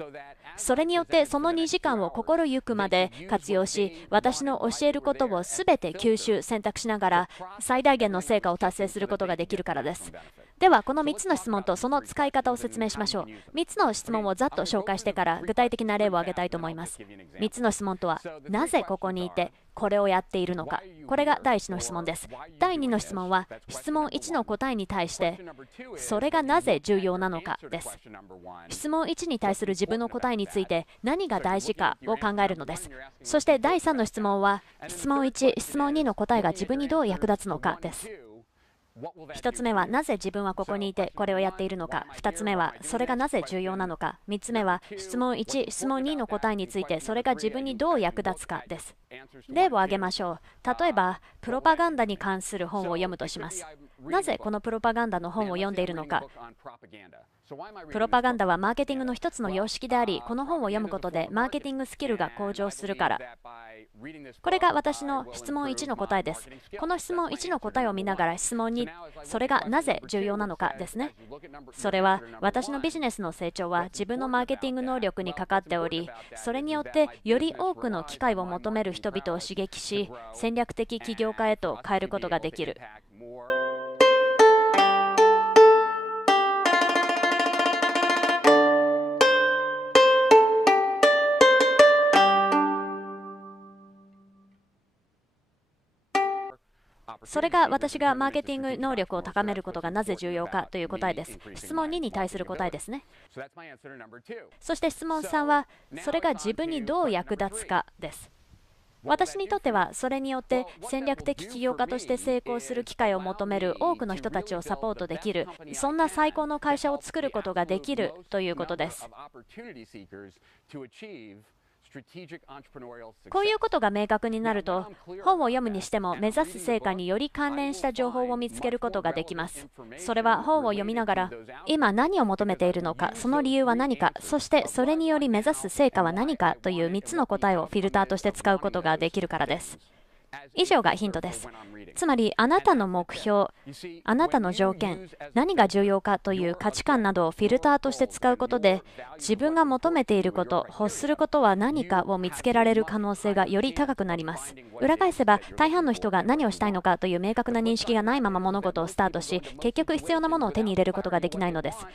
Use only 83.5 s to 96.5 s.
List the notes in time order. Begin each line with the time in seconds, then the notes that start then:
Already playing: C3 C5
84.01 C5
84.39 A4
84.74 G3
84.78 G4
85.18 A4
85.56 A4
86.28 G4
86.66 F4
86.73 F4
86.81 F4
86.89 F4
86.95 F4
87.03 F4
87.09 F4
87.17 F4
87.23 F4
87.31 F4
87.39 F4
87.46 F4
87.53 F4
87.59 F4
87.66 F4
87.73 F4
87.82 F4
87.89 F4
87.95 F4
88.03 F4
88.09 F4
88.16 F4
88.23 F4
88.29 F4
88.44 D3 D5
89.21 C5
89.95 C5
90.31 A4
90.67 G4
91.03 D5
91.41 C5
91.60 C5
91.79 D5
92.13 G3 G4
92.52 D4
96.15 G4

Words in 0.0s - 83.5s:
それによってその2時間を心ゆくまで活用し、私の教えることをすべて吸収、選択しながら最大限の成果を達成することができるからです。では、この3つの質問とその使い方を説明しましょう。3つの質問をざっと紹介してから具体的な例を挙げたいと思います。3つの質問とは、なぜここにいて、これをやっているのか？これが第1の質問です。第2の質問は、質問1の答えに対して、それがなぜ重要なのかです。質問1に対する自分の答えについて何が大事かを考えるのです。そして第3の質問は、質問1、質問2の答えが自分にどう役立つのかです。1つ目はなぜ自分はここにいてこれをやっているのか。2つ目はそれがなぜ重要なのか。3つ目は質問1質問2の答えについてそれが自分にどう役立つかです。例を挙げましょう。例えばプロパガンダに関する本を読むとします。なぜこのプロパガンダの本を読んでいるのか。プロパガンダはマーケティングの一つの様式でありこの本を読むことでマーケティングスキルが向上するから これが私の質問1の答えです。この質問1の答えを見ながら質問2、それがなぜ重要なのかですね。それは私のビジネスの成長は自分のマーケティング能力にかかっており、それによってより多くの機会を求める人々を刺激し、戦略的起業家へと変えることができる。